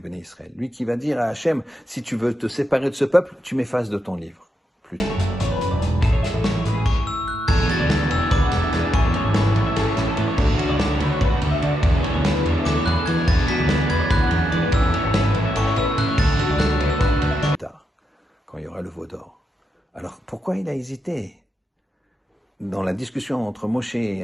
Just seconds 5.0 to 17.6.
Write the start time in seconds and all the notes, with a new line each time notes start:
Already playing: F#1 F#2 A3 C#4 E4
5.00 F#3
5.10 C#5
5.18 F#1 A3 E5, closed hi-hat
5.30 D5
5.40 A1 E2 C#5, closed hi-hat
5.51 F#1 B4
5.61 F#2, closed hi-hat
5.71 E1 D5
5.82 G#2 C#5, closed hi-hat
5.93 B4
6.02 A1 A2 G#4 A4, kick, closed hi-hat
6.13 C#5
6.23 G#3 E5, snare, closed hi-hat
6.34 A1 A4
6.44 E3 C#5, snare, closed hi-hat
6.64 A1 G#3 B4, closed hi-hat
6.74 G#4
6.86 C#6, kick, crash
7.07 E6
7.28 F#6
7.48 E1 E2 E3 B3 D4 G#4 A4 G#6, kick, crash
7.59 B1
7.69 A3 B3 D4 F#4 G#4 A6, ride
7.79 D2 D5
7.89 E3 B3 D4 G#4 B4, snare, ride
8.01 D5
8.10 E1 E3 B3 D4 G#4 B4 E6, ride
8.21 C#5
8.31 D2 E3 B3 D4 F#4 G#4 B4 D6, kick, snare, ride
8.42 F#5
8.52 E1 E3 A3 B3 D4 G#4, snare, ride
8.64 E5
8.72 E2 E3 B3 D4 G#4 D5, snare, ride
8.84 D4 B4
8.92 A1 A2 E3 A3 C#4 E4 G#4 C#6, kick, ride
9.04 E2 A4
9.13 G#3 A3 C#4 E4 C#5, ride
9.25 G#1 C#5
9.34 E3 A3 C#4 E4 B4, snare, ride
9.55 A1 A2 E3 A3 B3 C#4 E4 C#5, ride
9.66 E5
9.75 G#1 E3 A3 C#4 E4 G#4 A4, snare, ride
9.87 C#5
9.96 A1 A2 E3 A3 C#4 E4 B4, snare, ride
10.07 A4
10.17 A2 E3 A3 B3 C#4 E4 B4, ride
10.28 C#5
10.38 D2 D3 A3 D4 F#4 A4, kick, crash
10.50 A1
10.58 A3 C#4 D4 F#4, ride
10.69 C#2 D5
10.78 D3 A3 D4 F#4 A4, snare, ride
10.90 C#5
10.99 D2 D3 A3 D4 E4 F#4 B4, ride
11.10 F#4 C#5
11.20 C#2 D3 A3 D4 F#4 B4, kick, ride
11.30 F#5
11.41 D2 D3 A3 D4 F#4, ride
11.51 E5
11.62 D3 A3 D4 F#4 D5, ride
11.73 B4
11.83 E2 E3 B3 D4 G#4 A4, kick, ride
11.94 B1 B4
12.03 A3 B3 D4 G#4 C#5, ride
12.14 D2 C#5
12.24 E3 B3 D4 G#4 B4, snare, ride
12.45 E2 E3 B3 D4 G#4 C#5, ride
12.56 E5
12.65 D2 E3 B3 D4 F#4 G#4 A4 D6, snare, ride
12.77 C#5
12.86 E2 E3 A3 B3 D4 G#4 B4 F#6, ride
12.97 A4
13.06 E3 B3 D4 G#4 B4 G#6, ride
13.18 D4 C#5
13.27 E2 E3 A3 B3 D4 G#4 A4 A6, kick, crash
13.31 F#4
13.38 B1
13.48 A3 B3 D4 F#4 G#4 B6, ride
13.59 D2 D5
13.69 E3 B3 D4 G#4 B4, snare, ride
13.79 D5
13.89 E2 E3 B3 D4 G#4 B4 G#6, ride
14.00 D4 C#5
14.10 D2 E2 E3 B3 D4 G#4 B4 F#6, kick, snare, ride
14.21 F#5
14.31 E2 F#2 E3 B3 D4 G#4, ride
14.41 E5
14.52 G#2 E3 B3 D4 G#4 D5, ride
14.62 B4
14.71 A1 A2 E3 A3 C#4 E4 G#4 E6, kick, ride
14.83 E2 A4
14.94 A3 C#4 E4 C#5, ride
15.05 G#1 C#5
15.14 E3 A3 C#4 B4, snare, ride
15.18 E4
15.34 A1 A2 E3 A3 C#4 E4 C#5, ride
15.46 E5
15.55 G#1 A2 E3 A3 C#4 E4 A4 C#6, ride
15.67 C#5
15.76 A1 A2 B2 E3 A3 C#4 E4 B4 E6, ride
15.88 A4
15.96 A2 C#3 E3 A3 C#4 E4 B4 F#6, ride
16.08 C#5
16.17 D2 D3 A3 D4 F#4 A4 A6, kick, crash
16.29 A1
16.39 A3 B3 D4 F#4 E6, ride
16.50 C#2 D5
16.59 D3 A3 D4 F#4 A4 F#6, snare, ride
16.70 C#5
16.80 D2 D3 A3 D4 E4 F#4 B4, ride
16.90 F#4 C#5 E6
17.00 C#2 D3 A3 D4 F#4 B4 F#6, kick, snare, ride
17.05 F#4
17.11 F#5
17.21 D2 D3 A3 B3 D4 F#4, ride
17.31 C#4 E5
17.42 D3 A3 D4 F#4 D5 C#6, snare, ride
17.52 B4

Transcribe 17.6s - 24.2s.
tard, quand il y aura le veau d'or. Alors pourquoi il a hésité? Dans la discussion entre Moshe et